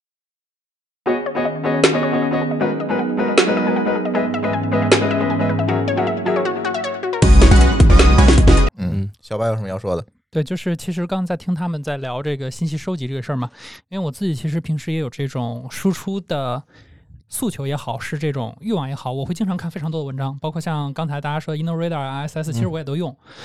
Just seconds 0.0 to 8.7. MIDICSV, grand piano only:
0, 0, Header, 1, 2, 480
1, 0, Start_track
1, 0, Tempo, 384615
1, 1334, Time_signature, 4, 2, 24, 8
1, 10840, End_track
2, 0, Start_track
2, 0, Title_t, "Grand piano"
2, 0, Program_c, 0, 0
2, 1321, Note_on_c, 0, 59, 73
2, 1327, Note_on_c, 0, 66, 65
2, 1334, Note_on_c, 0, 68, 68
2, 1340, Note_on_c, 0, 73, 67
2, 1346, Note_on_c, 0, 75, 78
2, 1424, Note_off_c, 0, 59, 0
2, 1427, Note_off_c, 0, 66, 0
2, 1431, Note_off_c, 0, 68, 0
2, 1433, Note_off_c, 0, 73, 0
2, 1437, Note_off_c, 0, 75, 0
2, 1684, Note_on_c, 0, 59, 75
2, 1690, Note_on_c, 0, 66, 68
2, 1696, Note_on_c, 0, 68, 68
2, 1701, Note_on_c, 0, 73, 68
2, 1708, Note_on_c, 0, 75, 82
2, 1783, Note_off_c, 0, 59, 0
2, 1786, Note_off_c, 0, 66, 0
2, 1789, Note_off_c, 0, 68, 0
2, 1792, Note_off_c, 0, 73, 0
2, 1795, Note_off_c, 0, 75, 0
2, 2040, Note_on_c, 0, 59, 76
2, 2048, Note_on_c, 0, 66, 69
2, 2053, Note_on_c, 0, 68, 68
2, 2058, Note_on_c, 0, 73, 71
2, 2066, Note_on_c, 0, 75, 81
2, 2201, Note_off_c, 0, 59, 0
2, 2204, Note_off_c, 0, 66, 0
2, 2207, Note_off_c, 0, 68, 0
2, 2210, Note_off_c, 0, 73, 0
2, 2213, Note_off_c, 0, 75, 0
2, 2403, Note_on_c, 0, 59, 79
2, 2410, Note_on_c, 0, 66, 76
2, 2416, Note_on_c, 0, 68, 76
2, 2423, Note_on_c, 0, 73, 75
2, 2429, Note_on_c, 0, 75, 90
2, 2620, Note_off_c, 0, 59, 0
2, 2624, Note_off_c, 0, 66, 0
2, 2627, Note_off_c, 0, 68, 0
2, 2630, Note_off_c, 0, 73, 0
2, 2633, Note_off_c, 0, 75, 0
2, 2642, Note_on_c, 0, 59, 72
2, 2649, Note_on_c, 0, 66, 65
2, 2654, Note_on_c, 0, 68, 66
2, 2662, Note_on_c, 0, 73, 67
2, 2667, Note_on_c, 0, 75, 78
2, 2799, Note_off_c, 0, 59, 0
2, 2803, Note_off_c, 0, 66, 0
2, 2805, Note_off_c, 0, 68, 0
2, 2810, Note_off_c, 0, 73, 0
2, 2812, Note_off_c, 0, 75, 0
2, 2882, Note_on_c, 0, 59, 72
2, 2889, Note_on_c, 0, 66, 70
2, 2895, Note_on_c, 0, 68, 67
2, 2901, Note_on_c, 0, 73, 67
2, 2908, Note_on_c, 0, 75, 84
2, 2982, Note_off_c, 0, 59, 0
2, 2986, Note_off_c, 0, 66, 0
2, 2989, Note_off_c, 0, 68, 0
2, 2992, Note_off_c, 0, 73, 0
2, 2995, Note_off_c, 0, 75, 0
2, 3241, Note_on_c, 0, 56, 75
2, 3249, Note_on_c, 0, 63, 70
2, 3253, Note_on_c, 0, 66, 67
2, 3260, Note_on_c, 0, 70, 66
2, 3266, Note_on_c, 0, 71, 81
2, 3344, Note_off_c, 0, 56, 0
2, 3348, Note_off_c, 0, 63, 0
2, 3350, Note_off_c, 0, 66, 0
2, 3353, Note_off_c, 0, 70, 0
2, 3357, Note_off_c, 0, 71, 0
2, 3603, Note_on_c, 0, 56, 74
2, 3610, Note_on_c, 0, 63, 68
2, 3616, Note_on_c, 0, 66, 67
2, 3622, Note_on_c, 0, 70, 69
2, 3628, Note_on_c, 0, 71, 83
2, 3703, Note_off_c, 0, 56, 0
2, 3706, Note_off_c, 0, 63, 0
2, 3709, Note_off_c, 0, 66, 0
2, 3712, Note_off_c, 0, 70, 0
2, 3715, Note_off_c, 0, 71, 0
2, 3960, Note_on_c, 0, 56, 74
2, 3967, Note_on_c, 0, 63, 71
2, 3973, Note_on_c, 0, 66, 71
2, 3979, Note_on_c, 0, 70, 72
2, 3985, Note_on_c, 0, 71, 81
2, 4120, Note_off_c, 0, 56, 0
2, 4124, Note_off_c, 0, 63, 0
2, 4127, Note_off_c, 0, 66, 0
2, 4130, Note_off_c, 0, 70, 0
2, 4133, Note_off_c, 0, 71, 0
2, 4323, Note_on_c, 0, 56, 83
2, 4329, Note_on_c, 0, 63, 75
2, 4335, Note_on_c, 0, 66, 76
2, 4342, Note_on_c, 0, 70, 76
2, 4348, Note_on_c, 0, 71, 93
2, 4540, Note_off_c, 0, 56, 0
2, 4543, Note_off_c, 0, 63, 0
2, 4546, Note_off_c, 0, 66, 0
2, 4550, Note_off_c, 0, 70, 0
2, 4552, Note_off_c, 0, 71, 0
2, 4564, Note_on_c, 0, 56, 74
2, 4569, Note_on_c, 0, 63, 67
2, 4576, Note_on_c, 0, 66, 65
2, 4582, Note_on_c, 0, 70, 67
2, 4588, Note_on_c, 0, 71, 76
2, 4720, Note_off_c, 0, 56, 0
2, 4723, Note_off_c, 0, 63, 0
2, 4726, Note_off_c, 0, 66, 0
2, 4729, Note_off_c, 0, 70, 0
2, 4732, Note_off_c, 0, 71, 0
2, 4804, Note_on_c, 0, 56, 76
2, 4811, Note_on_c, 0, 63, 67
2, 4818, Note_on_c, 0, 66, 66
2, 4825, Note_on_c, 0, 70, 67
2, 4831, Note_on_c, 0, 71, 82
2, 4903, Note_off_c, 0, 56, 0
2, 4907, Note_off_c, 0, 63, 0
2, 4910, Note_off_c, 0, 66, 0
2, 4913, Note_off_c, 0, 70, 0
2, 4917, Note_off_c, 0, 71, 0
2, 5162, Note_on_c, 0, 56, 75
2, 5168, Note_on_c, 0, 68, 71
2, 5175, Note_on_c, 0, 71, 69
2, 5181, Note_on_c, 0, 75, 68
2, 5187, Note_on_c, 0, 76, 85
2, 5264, Note_off_c, 0, 56, 0
2, 5268, Note_off_c, 0, 68, 0
2, 5271, Note_off_c, 0, 71, 0
2, 5274, Note_off_c, 0, 75, 0
2, 5277, Note_off_c, 0, 76, 0
2, 5524, Note_on_c, 0, 56, 76
2, 5530, Note_on_c, 0, 68, 70
2, 5536, Note_on_c, 0, 71, 70
2, 5542, Note_on_c, 0, 75, 68
2, 5549, Note_on_c, 0, 76, 85
2, 5623, Note_off_c, 0, 56, 0
2, 5626, Note_off_c, 0, 68, 0
2, 5629, Note_off_c, 0, 71, 0
2, 5632, Note_off_c, 0, 75, 0
2, 5635, Note_off_c, 0, 76, 0
2, 5884, Note_on_c, 0, 56, 80
2, 5890, Note_on_c, 0, 68, 71
2, 5898, Note_on_c, 0, 71, 69
2, 5903, Note_on_c, 0, 75, 70
2, 5910, Note_on_c, 0, 76, 90
2, 6043, Note_off_c, 0, 56, 0
2, 6046, Note_off_c, 0, 68, 0
2, 6049, Note_off_c, 0, 71, 0
2, 6052, Note_off_c, 0, 75, 0
2, 6056, Note_off_c, 0, 76, 0
2, 6247, Note_on_c, 0, 56, 85
2, 6255, Note_on_c, 0, 68, 79
2, 6260, Note_on_c, 0, 71, 81
2, 6267, Note_on_c, 0, 75, 78
2, 6274, Note_on_c, 0, 76, 92
2, 6462, Note_off_c, 0, 56, 0
2, 6466, Note_off_c, 0, 68, 0
2, 6469, Note_off_c, 0, 71, 0
2, 6472, Note_off_c, 0, 75, 0
2, 6476, Note_off_c, 0, 76, 0
2, 6486, Note_on_c, 0, 56, 75
2, 6492, Note_on_c, 0, 68, 66
2, 6498, Note_on_c, 0, 71, 67
2, 6504, Note_on_c, 0, 75, 67
2, 6509, Note_on_c, 0, 76, 80
2, 6641, Note_off_c, 0, 56, 0
2, 6644, Note_off_c, 0, 68, 0
2, 6647, Note_off_c, 0, 71, 0
2, 6650, Note_off_c, 0, 75, 0
2, 6653, Note_off_c, 0, 76, 0
2, 6727, Note_on_c, 0, 56, 75
2, 6732, Note_on_c, 0, 68, 68
2, 6740, Note_on_c, 0, 71, 70
2, 6745, Note_on_c, 0, 75, 67
2, 6751, Note_on_c, 0, 76, 84
2, 6825, Note_off_c, 0, 56, 0
2, 6827, Note_off_c, 0, 68, 0
2, 6831, Note_off_c, 0, 71, 0
2, 6834, Note_off_c, 0, 75, 0
2, 6837, Note_off_c, 0, 76, 0
2, 7082, Note_on_c, 0, 54, 76
2, 7089, Note_on_c, 0, 66, 67
2, 7096, Note_on_c, 0, 68, 71
2, 7101, Note_on_c, 0, 70, 69
2, 7107, Note_on_c, 0, 76, 83
2, 7184, Note_off_c, 0, 54, 0
2, 7188, Note_off_c, 0, 66, 0
2, 7191, Note_off_c, 0, 68, 0
2, 7194, Note_off_c, 0, 70, 0
2, 7197, Note_off_c, 0, 76, 0
2, 7441, Note_on_c, 0, 54, 77
2, 7448, Note_on_c, 0, 66, 70
2, 7453, Note_on_c, 0, 68, 73
2, 7460, Note_on_c, 0, 70, 71
2, 7467, Note_on_c, 0, 76, 85
2, 7542, Note_off_c, 0, 54, 0
2, 7545, Note_off_c, 0, 66, 0
2, 7548, Note_off_c, 0, 68, 0
2, 7551, Note_off_c, 0, 70, 0
2, 7555, Note_off_c, 0, 76, 0
2, 7802, Note_on_c, 0, 54, 81
2, 7808, Note_on_c, 0, 66, 73
2, 7815, Note_on_c, 0, 68, 73
2, 7821, Note_on_c, 0, 70, 72
2, 7827, Note_on_c, 0, 76, 90
2, 7962, Note_off_c, 0, 54, 0
2, 7964, Note_off_c, 0, 66, 0
2, 7968, Note_off_c, 0, 68, 0
2, 7971, Note_off_c, 0, 70, 0
2, 7974, Note_off_c, 0, 76, 0
2, 10840, End_track
0, 0, End_of_file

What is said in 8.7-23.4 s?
嗯，小白有什么要说的？对，就是其实刚才听他们在聊这个信息收集这个事儿嘛，因为我自己其实平时也有这种输出的。诉求也好，是这种欲望也好，我会经常看非常多的文章，包括像刚才大家说的 InnoRadar、ISS，其实我也都用。